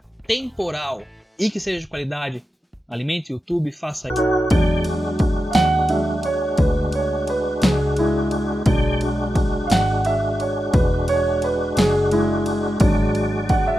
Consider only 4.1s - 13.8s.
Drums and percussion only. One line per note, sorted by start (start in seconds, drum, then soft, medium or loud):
4.16 closed hi-hat medium
4.50 kick loud
4.50 ride medium
4.84 ride medium
5.19 kick medium
5.19 ride medium
5.53 snare loud
5.53 ride medium
5.89 ride medium
6.23 ride medium
6.58 kick medium
6.58 ride medium
6.92 ride medium
7.27 ride medium
7.62 snare loud
7.62 ride medium
7.97 ride medium
8.31 ride medium
8.66 kick loud
8.66 ride medium
9.01 ride medium
9.35 kick medium
9.35 ride medium
9.70 snare loud
9.70 ride medium
10.05 ride medium
10.40 ride medium
10.74 kick loud
10.74 ride medium
11.08 ride medium
11.42 ride medium
11.77 snare loud
11.77 ride medium
12.11 ride medium
12.46 ride medium
12.80 kick loud
12.80 ride medium
13.15 ride medium
13.49 kick medium
13.49 ride medium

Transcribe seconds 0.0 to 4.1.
temporal e que seja de qualidade, alimente o YouTube, faça